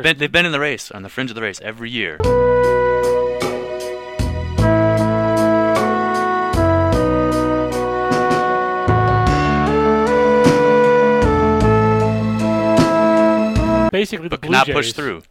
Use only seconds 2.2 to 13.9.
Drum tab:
CC |------------|------------|------------|x-----------|
RD |------------|------------|------------|--x-x-x-x-x-|
HH |x-x-x-x-x-x-|x-x-x-x-x-x-|x-x-x-------|------------|
SD |----r-r-----|------r-----|----r-oo----|------o-----|
T2 |------------|------------|----------o-|------------|
FT |------------|------------|-----------o|------------|
BD |o---------o-|o---------o-|o-----------|o---------o-|

CC |------------|
RD |x-x-x-x-x-x-|
HH |------------|
SD |------o-----|
T2 |------------|
FT |------------|
BD |o---------o-|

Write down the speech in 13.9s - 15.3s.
Basically, but the Blue not Jays, push through.